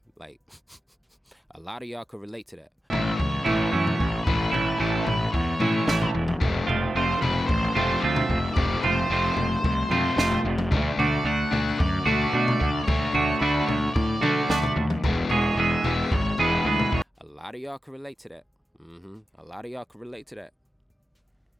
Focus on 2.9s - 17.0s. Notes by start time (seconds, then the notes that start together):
Already playing: C#4 E5
2.92 A1 A2 E3 A3, floor tom
3.17 C#2 A2 E3 C#5, kick
3.44 A1 A2 E3 A3 C#4 E4 C#5, floor tom
3.72 F#2 A2 E3 A3 C#4 E4
3.87 floor tom
4.00 A1 A2 E3, kick
4.24 A1 A2 E3 A3 B4, kick, floor tom
4.51 A1 A2 E3 A3 C#4 E4, floor tom
4.78 A1 A2 E3 A3 C#4 E4 A4
5.04 A1 A2 E3 B4, floor tom
5.32 E2 A2 E3 C#5, kick
5.59 A2 E3 A3 C#4 E4, floor tom, mid tom
5.87 A1 A2 E3 A3 C#4 E4, snare, mid tom
6.01 floor tom
6.15 E1 A2 E3
6.28 mid tom
6.40 F1 F3 A3 C4, kick, floor tom
6.67 F1 F3 A3 C4 F4, floor tom
6.95 F1 F3 A3 C4 F4 C5
7.21 F1 F3 A3 C4 B4, floor tom
7.46 A1 F3 A3 C5, kick
7.74 F1 F3 A3 C4 F4 C5, floor tom
8.00 D2 F3 A3 C4 E5
8.04 F4
8.16 floor tom
8.29 F1 F3 A3, kick
8.54 F1 F3 A3 C4 D5, kick, floor tom
8.81 F1 F3 A3 C4 F4 C5, floor tom
9.10 F1 F3 A3 C4 F4
9.36 F1 F3 A3, floor tom
9.64 C2 F3 A3, kick
9.90 F2 F3 A3 C4 F4, floor tom, mid tom
10.17 F1 F3 A3 C4 F4, snare, mid tom
10.32 floor tom
10.45 F1 F3 A3
10.58 mid tom
10.71 D2 D3 A3 D4, kick, floor tom
10.98 D2 D3 A3 D4 F#4 D5, floor tom
11.24 D2 D3 A3 D4 F#4 F#5
11.51 D2 D3 A3 D4, floor tom
11.78 F#2 D3 A3 D5, kick
12.04 D2 D3 A3 D4 F#4 D5, floor tom
12.33 B2 D3 A3 D4 F#4
12.48 floor tom
12.60 D2 D3 A3, kick
12.84 D3 C#5, floor tom
12.88 D2 A3 D4, kick
13.14 D2 D3 A3 D4 F#4, floor tom
13.39 D2 D3 A3 D4 F#4 B4
13.66 D2 D3 A3 C#5, floor tom
13.94 A2 D3 A3 D5, kick
14.21 D3 A3 D4 F#4, floor tom, mid tom
14.50 D2 D3 A3 D4 F#4, snare, mid tom
14.63 floor tom
14.76 D#2 D3 A3
14.90 mid tom
15.04 E1 E3 G#3 B3, kick, floor tom
15.29 E1 E3 G#3 B3 G#4 C#5, floor tom
15.55 E1 E3 G#3 B3 E5
15.60 G#4
15.84 E1 E3 G#3 B3, floor tom
16.11 G#1 E3 G#3 C#5, kick
16.38 E1 E3 G#3 B3 G#4 B4, floor tom
16.65 D2 E3 G#3 B3 G#4 B4
16.79 floor tom
16.92 E1 E3 G#3 C#5, kick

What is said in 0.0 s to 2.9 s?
Like a lot of y'all could relate to that.